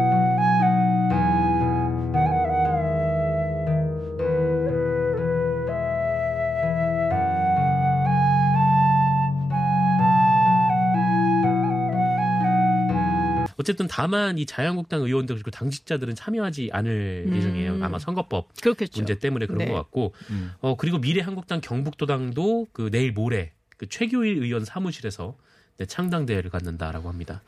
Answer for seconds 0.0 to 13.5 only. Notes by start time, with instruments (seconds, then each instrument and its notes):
Already playing: harp B2 A3 E4, flute F#5
0.12 harp F#3
0.38 flute G#5
0.60 harp D#4, flute F#5
1.10 harp E2, flute G#5
1.61 harp B2
2.14 harp D#3, flute F#5
2.26 flute G#5
2.31 flute F#5
2.45 flute E5
2.50 flute F#5
2.65 harp G#3, flute E5
3.66 harp D#3
4.18 harp E2, flute B4
4.66 harp B2, flute B4 C#5
5.13 harp E3, flute A4
5.18 flute B4
5.67 harp G#3, flute E5
6.63 harp E3
7.10 harp F#2, flute F#5
7.56 harp C#3
8.05 harp F#3, flute G#5
8.54 harp A3, flute A5
9.50 harp F#3, flute G#5
9.99 harp B2, flute A5
10.46 harp F#3
10.69 flute F#5
10.94 harp E4, flute G#5
11.43 harp B2, flute F#5
11.64 flute G#5
11.70 flute F#5
11.89 harp F#3, flute E5
11.95 flute F#5
12.18 flute G#5
12.40 harp D#4, flute F#5
12.89 harp E2
12.94 flute G#5
13.36 harp B2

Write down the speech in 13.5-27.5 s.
어쨌든 다만 이 자유한국당 의원들 그리고 당직자들은 참여하지 않을 음. 예정이에요. 아마 선거법 그렇겠죠. 문제 때문에 그런 네. 것 같고. 음. 어 그리고 미래한국당 경북도당도 그 내일 모레 그 최규일 의원 사무실에서 네, 창당대회를 갖는다라고 합니다.